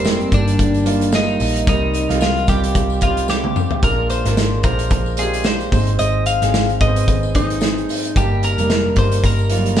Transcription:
Already playing: picked electric bass F1, grand piano G2 G3 A#3 D#4 A#4, clean electric guitar C4
0.05 snare, tambourine
0.20 closed hi-hat
0.32 picked electric bass G1, grand piano D#3 G3 A#3 G4, clean electric guitar D4, kick, closed hi-hat, tambourine
0.47 closed hi-hat, tambourine
0.59 picked electric bass G1, kick, closed hi-hat
0.74 closed hi-hat, tambourine
0.85 grand piano G3 A#3 D#4 F4, closed hi-hat, tambourine
1.01 closed hi-hat, tambourine
1.12 clean electric guitar D#4, snare, tambourine
1.28 tambourine
1.40 picked electric bass A#1, open hi-hat, tambourine
1.56 closed hi-hat
1.67 picked electric bass C2, grand piano C3 G3 C4 D#4 A#4, clean electric guitar D#4, kick, closed hi-hat, tambourine
1.94 closed hi-hat, tambourine
2.09 picked electric bass C2, grand piano G3 C4 D#4 F4, snare, closed hi-hat, tambourine
2.21 clean electric guitar F4, snare, tambourine
2.37 closed hi-hat
2.47 picked electric bass C2, grand piano G3 C4 D#4 F4, clean electric guitar G4, kick, closed hi-hat, tambourine
2.63 closed hi-hat, tambourine
2.75 picked electric bass C2, kick, closed hi-hat
2.90 tambourine
3.01 grand piano G3 C4 D#4 G4, clean electric guitar F4, kick, closed hi-hat, tambourine
3.17 closed hi-hat, tambourine
3.28 clean electric guitar G4, snare, tambourine
3.44 high tom
3.56 mid tom, tambourine
3.71 floor tom
3.83 picked electric bass A#1, grand piano A#2 G#3 D4 F4 A#4, clean electric guitar A#4, kick, closed hi-hat, tambourine
4.10 clean electric guitar C5, closed hi-hat, tambourine
4.25 picked electric bass G#1, grand piano G#3 D4 F4 A#4, snare, closed hi-hat, tambourine
4.37 snare, tambourine
4.63 picked electric bass A#1, grand piano G#3 D4 F4 C5, clean electric guitar A#4, kick, closed hi-hat, tambourine
4.79 closed hi-hat
4.91 picked electric bass A#1, kick, closed hi-hat
5.06 tambourine
5.17 grand piano G#3 D4 F4 G4, clean electric guitar G#4, closed hi-hat, tambourine
5.34 closed hi-hat, tambourine
5.44 clean electric guitar C5, snare, tambourine
5.61 closed hi-hat, tambourine
5.72 picked electric bass G#1, grand piano G#2 G#3 C4 D#4 C5, kick, open hi-hat, tambourine
5.87 closed hi-hat
5.99 picked electric bass G#1, clean electric guitar D#5, closed hi-hat, tambourine
6.26 clean electric guitar F5, closed hi-hat, tambourine
6.41 picked electric bass G#1, grand piano G#3 C4 D#4 G#4, snare, closed hi-hat, tambourine
6.54 snare, tambourine
6.69 closed hi-hat
6.80 picked electric bass G#1, grand piano G#3 C4 D#4 B4, clean electric guitar D#5, kick, closed hi-hat, tambourine
6.87 grand piano C5
6.96 closed hi-hat
7.08 picked electric bass G#1, kick, closed hi-hat
7.23 tambourine
7.35 grand piano G#3 C4 D#4 C5, clean electric guitar D#4, kick, closed hi-hat, tambourine
7.50 closed hi-hat
7.61 snare, tambourine
7.78 closed hi-hat
7.89 open hi-hat, tambourine
8.05 closed hi-hat
8.16 picked electric bass G1, grand piano G2 G3 A#3 D#4 A#4, clean electric guitar G4, kick, closed hi-hat, tambourine
8.43 clean electric guitar A#4, closed hi-hat, tambourine
8.58 picked electric bass F1, grand piano G3 A#3 D#4 A#4, closed hi-hat, tambourine
8.70 snare, tambourine
8.96 picked electric bass G1, grand piano G3 A#3 D#4 A#4, clean electric guitar C5, kick, closed hi-hat, tambourine
9.12 closed hi-hat, tambourine
9.24 picked electric bass G1, clean electric guitar A#4, kick, closed hi-hat
9.39 tambourine
9.50 grand piano F#3 A#3 D#4 F4, closed hi-hat, tambourine
9.57 grand piano G3
9.66 closed hi-hat, tambourine
9.76 snare, tambourine

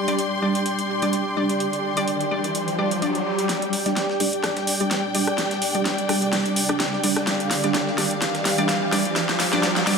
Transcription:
Already playing: string section G3 D4 D5 C6, ambient pad G4 D5 G5, riser
0.08 synth stab G3 D4 D5, closed hi-hat
0.19 closed hi-hat
0.42 synth stab G3 D4 D5
0.55 closed hi-hat
0.66 closed hi-hat
0.79 closed hi-hat
1.02 synth stab G3 D4 D5, closed hi-hat
1.13 closed hi-hat
1.37 synth stab G3 D4 D5
1.50 closed hi-hat
1.60 closed hi-hat
1.73 closed hi-hat
1.97 synth stab G3 D4 D5, closed hi-hat
2.08 closed hi-hat
2.21 closed hi-hat
2.31 synth stab G3 D4 D5
2.44 closed hi-hat
2.55 closed hi-hat
2.68 closed hi-hat
2.78 synth stab G3 D4 D5
2.91 closed hi-hat
3.02 synth stab G3 D4 D5, closed hi-hat
3.15 closed hi-hat
3.39 closed hi-hat
3.49 string section G3 D4 D5 G5, snare, closed hi-hat, riser
3.62 closed hi-hat
3.73 closed hi-hat, open hi-hat
3.86 synth stab G3 D4 D5, snare, closed hi-hat
3.97 snare, closed hi-hat
4.10 snare
4.20 synth stab G3 D4 D5, closed hi-hat, open hi-hat
4.33 closed hi-hat
4.44 cross-stick, snare, closed hi-hat
4.57 snare, closed hi-hat
4.67 closed hi-hat, open hi-hat
4.80 synth stab G3 D4 D5, closed hi-hat
4.91 snare, closed hi-hat
5.15 synth stab G3 D4 D5, closed hi-hat, open hi-hat
5.27 cross-stick, closed hi-hat
5.38 snare, closed hi-hat
5.51 snare, closed hi-hat
5.62 closed hi-hat, open hi-hat
5.75 synth stab G3 D4 D5, closed hi-hat
5.85 snare, closed hi-hat
5.98 closed hi-hat
6.09 synth stab G3 D4 D5, cross-stick, closed hi-hat, open hi-hat
6.22 closed hi-hat
6.33 snare, closed hi-hat, open hi-hat
6.46 closed hi-hat
6.56 closed hi-hat, open hi-hat
6.69 synth stab G3 D4 D5, cross-stick, closed hi-hat
6.80 snare, closed hi-hat
6.93 snare
7.04 synth stab G3 D4 D5, closed hi-hat, open hi-hat
7.16 cross-stick, snare, closed hi-hat
7.27 string section F5, snare, closed hi-hat
7.40 closed hi-hat
7.51 snare, closed hi-hat, open hi-hat
7.64 synth stab G3 D4 D5, snare, closed hi-hat
7.74 snare, closed hi-hat
7.87 snare
7.98 synth stab G3 D4 D5, snare, closed hi-hat, open hi-hat
8.11 closed hi-hat
8.22 snare, closed hi-hat
8.35 snare, closed hi-hat
8.45 snare, closed hi-hat, open hi-hat
8.58 synth stab G3 D4 D5, closed hi-hat
8.69 snare, closed hi-hat
8.92 synth stab G3 D4 D5, snare, closed hi-hat, open hi-hat
9.05 closed hi-hat
9.16 snare, closed hi-hat
9.29 snare, closed hi-hat
9.40 snare, closed hi-hat, open hi-hat
9.53 synth stab G3 D4 D5, snare, closed hi-hat
9.63 snare, closed hi-hat
9.76 snare, closed hi-hat
9.87 synth stab G3 D4 D5, snare, closed hi-hat, open hi-hat
9.93 snare, closed hi-hat

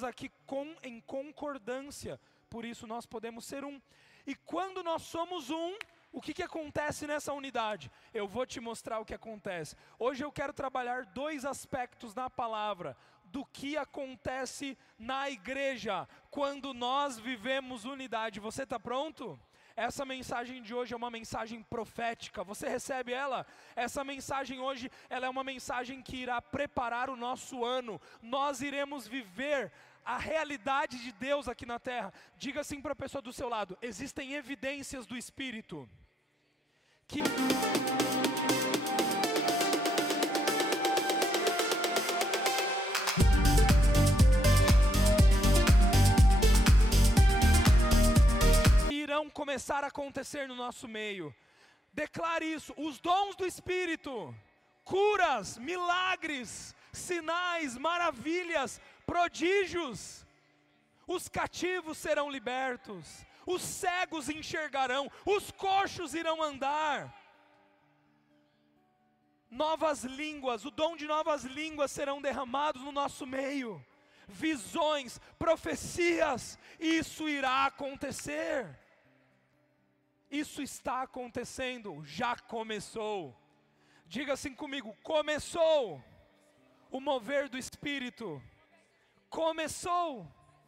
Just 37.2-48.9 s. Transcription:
Already playing: string section C3 G3 A#3 D#4, synth texture G4 G5, riser
37.25 analog synth bass C2, string section C4, synth pluck A#4, soft synth lead G5, kick, snare, closed hi-hat
37.38 synth pluck C4, open hi-hat
37.50 analog synth bass C2, synth pluck C4, snare, open hi-hat
37.62 synth pluck A4, closed hi-hat
37.75 analog synth bass C2, synth pluck C4, kick, snare, closed hi-hat
37.87 synth pluck C4, closed hi-hat
38.00 analog synth bass C2, synth pluck C4, snare, open hi-hat
38.12 closed hi-hat
38.24 analog synth bass C2, synth pluck C4, soft synth lead A#5, kick, snare, closed hi-hat
38.37 synth pluck C4, closed hi-hat
38.49 analog synth bass C2, synth pluck C5, snare, open hi-hat
38.62 closed hi-hat
38.74 analog synth bass C2, soft synth lead G5, kick, snare, closed hi-hat
38.86 closed hi-hat
38.99 analog synth bass C2, snare, open hi-hat
39.11 closed hi-hat
39.23 analog synth bass D2, string section A3 D4, synth pluck A4, soft synth lead F5, kick, snare, closed hi-hat
39.36 synth pluck D4, snare, closed hi-hat
39.48 analog synth bass D2, synth pluck D4, snare, open hi-hat
39.61 synth pluck G4, snare, closed hi-hat
39.73 analog synth bass D2, synth pluck D4, kick, snare, closed hi-hat
39.85 synth pluck D4, snare, closed hi-hat
39.98 analog synth bass D2, synth pluck D4, snare, open hi-hat
40.10 snare, closed hi-hat
40.23 analog synth bass D2, synth pluck D4, soft synth lead G5, kick, snare, closed hi-hat
40.35 synth pluck D4, snare, closed hi-hat
40.47 analog synth bass D2, synth pluck A4, snare, open hi-hat
40.60 snare, closed hi-hat
40.72 analog synth bass D2, soft synth lead G5, kick, snare, closed hi-hat
40.85 snare, closed hi-hat
40.97 analog synth bass D2, snare, open hi-hat
41.10 snare, closed hi-hat
41.22 analog synth bass D2, string section C4, synth pluck G4, soft synth lead F5, kick, snare, closed hi-hat
41.34 synth pluck A3, snare, open hi-hat
41.47 analog synth bass D2, synth pluck A3, snare, open hi-hat
41.59 synth pluck A4, snare, closed hi-hat
41.71 analog synth bass D2, synth pluck A3, kick, snare, closed hi-hat
41.84 synth pluck A3, snare, closed hi-hat
41.96 analog synth bass D2, synth pluck A3, snare, open hi-hat
42.09 snare, closed hi-hat
42.21 analog synth bass D2, synth pluck A3, soft synth lead G5, kick, snare, closed hi-hat
42.34 synth pluck A3, snare, closed hi-hat
42.46 analog synth bass D2, synth pluck C5, snare, open hi-hat
42.58 snare, closed hi-hat
42.96 clap
43.08 clap
43.20 analog synth bass G1, string section G3 A#3 D4, synth texture F4 F5, synth pluck A#4, soft synth lead G5, kick, closed hi-hat, impact, shaker
43.33 synth pluck D4, closed hi-hat, shaker
43.45 analog synth bass G1, synth pluck D4, closed hi-hat, open hi-hat
43.57 synth pluck A4, snare, closed hi-hat, shaker
43.70 analog synth bass G1, synth pluck D4, soft synth lead D5, kick, snare, clap, closed hi-hat, shaker
43.82 synth pluck D4, shaker
43.95 analog synth bass G1, synth pluck D4, closed hi-hat, open hi-hat
44.06 closed hi-hat, shaker
44.19 analog synth bass G1, synth pluck D4, soft synth lead C5, kick, closed hi-hat, shaker
44.32 synth pluck D4, shaker
44.44 analog synth bass G1, synth pluck C5, soft synth lead D5, open hi-hat
44.57 closed hi-hat, shaker
44.69 analog synth bass G1, kick, snare, clap, closed hi-hat, shaker
44.82 shaker
44.94 analog synth bass G1, soft synth lead D#5, closed hi-hat, open hi-hat
45.06 closed hi-hat, shaker
45.18 analog synth bass G1, synth pluck G4, soft synth lead D5, kick, closed hi-hat, shaker
45.31 synth pluck G3, snare, open hi-hat, shaker
45.43 analog synth bass G1, synth pluck G3, closed hi-hat, open hi-hat
45.55 synth pluck F4, closed hi-hat, shaker
45.68 analog synth bass G1, synth pluck G3, soft synth lead F5, kick, snare, clap, closed hi-hat, shaker
45.81 synth pluck G3, shaker
45.93 analog synth bass G1, synth pluck G3, soft synth lead G5, closed hi-hat, open hi-hat
46.05 closed hi-hat, shaker
46.18 analog synth bass G1, synth pluck G3, kick, closed hi-hat, shaker
46.30 synth pluck G3, shaker
46.42 analog synth bass G1, synth pluck A4, closed hi-hat, open hi-hat
46.55 snare, clap, closed hi-hat, shaker
46.67 analog synth bass G1, kick, snare, clap, closed hi-hat, shaker
46.80 closed hi-hat, shaker
46.92 analog synth bass G1, snare, closed hi-hat, open hi-hat
47.04 closed hi-hat, shaker
47.17 analog synth bass D#1, string section G3 D#4, synth pluck G4, soft synth lead G5, kick, closed hi-hat, shaker
47.29 synth pluck A#3, closed hi-hat, shaker
47.42 analog synth bass D#1, synth pluck A#3, closed hi-hat, open hi-hat
47.54 synth pluck F4, snare, closed hi-hat, shaker
47.66 analog synth bass D#1, synth pluck A#3, soft synth lead D#5, kick, snare, clap, closed hi-hat, shaker
47.79 synth pluck A#3, shaker
47.91 analog synth bass D#1, synth pluck A#3, closed hi-hat, open hi-hat
48.04 closed hi-hat, shaker
48.16 analog synth bass D#1, synth pluck A#3, soft synth lead D5, kick, closed hi-hat, shaker
48.28 synth pluck A#3, shaker
48.41 analog synth bass D#1, synth pluck A#4, soft synth lead D#5, open hi-hat
48.53 closed hi-hat, shaker
48.65 analog synth bass D#1, kick, snare, clap, closed hi-hat, shaker
48.79 shaker

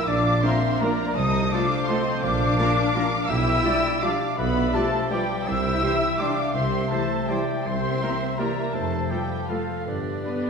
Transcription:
Already playing: harp F3 F4 A#4 D5 F5 A#5
0.00 harp D4
0.07 tuba A#1, double bass section A#1, harp A#2, cello section D4, oboe D5, clarinet D5, violin section F5 D6, flute D6
0.16 harp F3
0.26 harp D4
0.35 harp F4
0.43 french horn section F3 D4, viola section A#3 D4, cello section C4, trumpet section A#4, harp A#4, oboe C5, violin section E5 C6, clarinet F5, flute C6
0.54 harp D5
0.73 harp A#5
0.80 french horn section F3 D4, cello section A#3, viola section A#3 D4, oboe A#4, trumpet section A#4, violin section D5 A#5, harp F5, flute A#5
0.99 harp A#4
1.07 harp D4
1.15 tuba C2, double bass section C2, harp C3, cello section D#4, clarinet C5, oboe D#5, violin section A5 D#6, flute D#6
1.24 harp A3
1.33 harp C4
1.43 harp F4
1.51 french horn section F3 F4, viola section A3 F4, cello section D4, trumpet section A4, harp A4, oboe D5, violin section F5 D6, flute D6
1.62 harp C5
1.71 harp F5
1.79 harp A5
1.87 french horn section F3 F4, viola section A3 F4, cello section C4, trumpet section A4, oboe C5, violin section D#5 C6, harp F5, flute C6
2.06 harp A4
2.15 harp C4
2.22 double bass section A#1, tuba A#1, harp A#2, cello section D4, oboe D5, violin section F5 D6, flute D6
2.32 harp F3
2.58 french horn section F3 F4, viola section A#3 F4, trumpet section A#4, harp A#4, clarinet D5
2.77 harp F5
2.94 french horn section F3 F4, viola section A#3 F4, trumpet section A#4, clarinet F5
3.04 harp D5
3.12 harp A#4
3.21 harp D4
3.28 tuba B1, double bass section B1, harp B2, cello section E4, oboe E5, clarinet E5, violin section G5 E6, flute E6
3.38 harp B3
3.46 harp D4
3.64 french horn section F3 G4, viola section G3 F4, harp G4, trumpet section D5, clarinet D5
3.93 harp G5
4.01 french horn section F3 G4, viola section G3 F4, cello section D4, oboe D5, trumpet section D5, harp F5, clarinet F5, violin section F5 D6, flute D6
4.21 harp G4
4.29 harp D4
4.37 double bass section B1, tuba B1, harp B2, cello section B3, oboe B4, violin section D5 B5, clarinet E5, flute B5
4.55 harp D4
4.64 harp F4
4.73 french horn section F3 G4, viola section G3 F4, cello section A3, oboe A4, violin section C5 A5, trumpet section D5, flute A5
4.92 harp F5
5.09 french horn section F3 G4, cello section G3, viola section G3 F4, oboe G4, violin section B4 G5, clarinet D5, trumpet section D5, harp F5, flute G5
5.29 harp G4
5.39 harp D4
5.46 tuba C2, double bass section C2, harp C3, cello section E4, clarinet C5, oboe E5, violin section G5 E6, flute E6
5.56 harp G3
5.65 harp C4
5.73 harp E4
5.82 french horn section E3 G4, viola section G3 E4, harp G4, trumpet section C5, clarinet E5
6.02 harp E5
6.11 harp G5
6.18 french horn section E3 G4, viola section G3 E4, cello section D4, trumpet section C5, oboe D5, harp E5, violin section F5 D6, clarinet G5, flute D6
6.37 harp G4
6.46 harp C4
6.54 tuba C2, double bass section C2, harp C3, cello section C4, oboe C5, clarinet E5, violin section E5 C6, flute C6
6.63 harp G3
6.72 harp C4
6.82 harp E4
6.90 french horn section E3 G4, viola section G3 E4, cello section A3, harp G4, oboe A4, trumpet section C5, violin section C5 A5, flute A5
7.10 harp E5
7.19 harp G5
7.28 french horn section E3 G4, cello section G3, viola section G3 E4, oboe G4, violin section C5 G5, trumpet section C5, clarinet D5, harp E5, flute G5
7.47 harp G4
7.57 harp C4
7.65 tuba C2, double bass section C2, harp C3, cello section C4, oboe C5, clarinet C5, violin section E5 C6, flute C6
7.74 harp G3
7.83 harp A#3
7.92 harp E4
8.01 french horn section E3 G4, viola section A#3 E4, harp G4, trumpet section A#4, clarinet E5
8.20 harp E5
8.29 harp G5
8.37 french horn section E3 G4, cello section A#3, viola section A#3 E4, trumpet section A#4, oboe A#4, clarinet D5, harp E5, violin section E5 A#5, flute A#5
8.47 harp A#4
8.56 harp G4
8.64 harp A#3
8.72 tuba F1, harp F2, double bass section F2, cello section A3, oboe A4, violin section C5 A5, clarinet C5, flute A5
8.82 harp C3
8.91 harp A3
9.00 harp F4
9.09 french horn section F3 F4, cello section G3, viola section A3 F4, oboe G4, harp A4, trumpet section A4, violin section B4 G5, flute G5
9.19 harp F4
9.29 harp F5
9.39 harp A5
9.48 french horn section F3 F4, cello section F3, viola section A3 F4, oboe F4, violin section A4 F5, clarinet A4, trumpet section A4, harp F5, flute F5
9.58 harp A4
9.68 harp F4
9.78 harp A3
9.86 tuba G1, harp G2, double bass section G2, cello section D3, oboe D4, violin section G4 D5, clarinet B4, flute D5
9.95 harp D3
10.06 harp B3
10.15 harp D4
10.25 french horn section D3 G4, viola section B3, harp G4, trumpet section B4
10.36 harp B4

